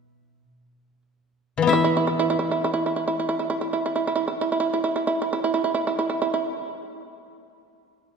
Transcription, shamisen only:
Already playing: E4
1.73 E4
1.84 E4
1.97 E4
2.07 E4
2.19 E4
2.30 E4
2.39 E4
2.51 E4
2.64 E4
2.74 E4
2.86 E4
2.96 E4
3.08 E4
3.20 E4
3.29 E4
3.39 E4
3.50 E4
3.61 E4
3.73 E4
3.86 E4
3.96 E4
4.07 E4
4.16 E4
4.28 E4
4.41 E4
4.52 E4
4.60 E4
4.73 E4
4.84 E4
4.96 E4
5.07 E4
5.22 E4
5.33 E4
5.44 E4
5.54 E4
5.64 E4
5.74 E4
5.87 E4
5.99 E4
6.10 E4
6.22 E4
6.34 E4

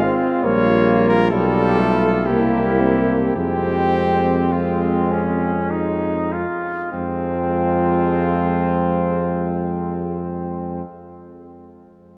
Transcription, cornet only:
Already playing: F5
0.43 C#5
1.08 A#4
1.30 A4
2.26 G4
3.36 G4
4.51 F4
6.94 F4

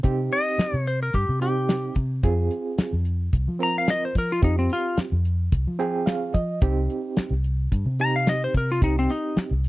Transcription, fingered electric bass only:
0.04 C3
0.58 muted fingered electric bass stroke
0.74 C3
1.14 G2
1.29 C3
1.96 C3
2.23 F2
2.78 muted fingered electric bass stroke
2.93 F2
3.33 C2
3.48 F3
4.15 F3
4.43 F2
4.97 muted fingered electric bass stroke
5.12 F2
5.52 C2
5.67 F3
6.34 F3
6.62 C2
7.18 muted fingered electric bass stroke
7.31 C2
7.72 G2
7.86 C3
8.54 C3
8.82 C2
9.36 muted fingered electric bass stroke
9.51 C2

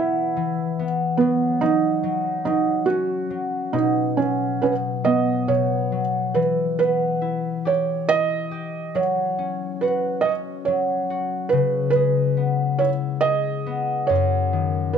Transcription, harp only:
Already playing: E3 B3
0.37 E3
0.79 B3
1.21 F#3
1.62 F#3
2.03 F#3
2.45 F#3
2.88 C#4
3.30 F#3
3.73 B2
4.19 F#3
4.63 B2
5.04 F#3
5.48 B2
5.92 F#3
6.35 E3
6.79 B3
7.22 E4
7.65 G4
8.09 E4
8.51 G4
8.95 F#3
9.39 C#4
9.83 F#4
10.25 C#4
10.68 F#3
11.10 F#4
11.52 C#3
11.95 G#3
12.37 B3
12.80 E4
13.23 G#4
13.66 B3
14.09 F#2
14.53 D#3

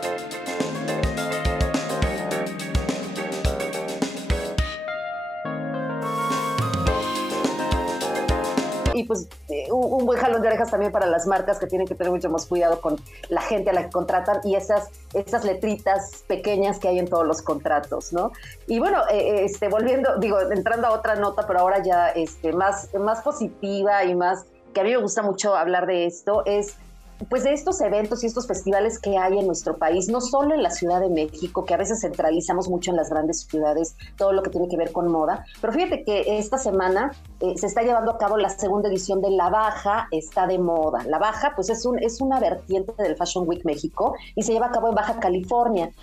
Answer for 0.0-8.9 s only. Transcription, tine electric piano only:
Already playing: A4 F5
0.59 D#3 A3 C4 C5
0.75 C#5
1.04 D#5
1.18 F5
1.33 D#5
1.62 C#5
1.90 C5
2.02 F3 G3 C#4 D#5
4.59 D#5
4.88 F5
5.44 D#3 A3 C4 C#5
5.74 C5
5.89 A#4
6.02 A4
6.18 A#4
6.32 C5
6.86 G#3 C4 D#4 F4 C5
7.59 G#3 C4 D#4 F4 C5
8.29 G#3 C4 D#4 F4 D#5
8.86 A#3 C#4 F4 G#4 C5

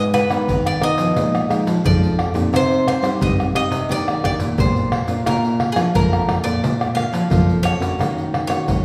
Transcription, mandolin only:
0.14 B4
0.67 D5
0.83 D#5
1.86 D5
2.56 C5
2.88 C5
3.22 D#5
3.56 D#5
3.92 D5
4.25 D5
4.60 C5
5.27 A#4
5.72 G#4
5.95 A#4
6.44 D5
6.95 F5
7.63 C#5
8.47 C#5

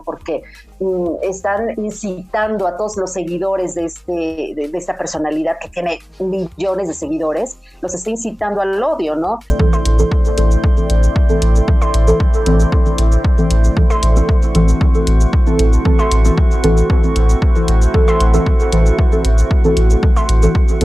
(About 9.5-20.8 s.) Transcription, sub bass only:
9.86 A1
10.38 A1
10.90 A1
11.42 A1
11.94 A1
12.46 A1
12.98 A1
13.51 A1
14.03 A1
14.55 A1
15.07 A1
15.59 A1
16.11 A1
16.64 A1
17.16 A1
17.68 A1
18.20 A1
18.73 A1
19.25 A1
19.77 A1
20.29 A1

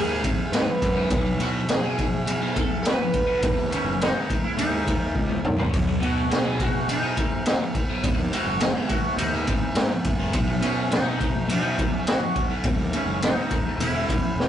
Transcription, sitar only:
Already playing: G#4
0.52 B4
1.41 F#4
1.69 G#4
2.54 A4
2.82 B4
3.73 C#4
4.02 D#4
4.44 E4
4.57 D#4
6.02 F#4
6.31 G#4
6.62 F#4
6.90 D#4
8.34 F#4
8.60 G#4
8.88 F#4
9.16 D#4
10.61 C#4
10.92 D#4
11.52 D#4
11.96 C#4
12.09 F#4
12.93 C#4
13.23 D#4
13.81 E4

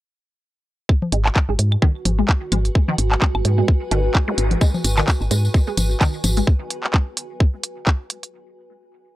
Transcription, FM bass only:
1.12 G#1
1.49 G#1
1.59 G#2
2.05 G#1
2.52 G#1
2.98 G#1
3.35 G#1
3.45 G#2
3.91 G#1
4.38 G#1
4.84 G#1
5.21 G#1
5.31 G#2
5.77 G#1
6.24 G#1

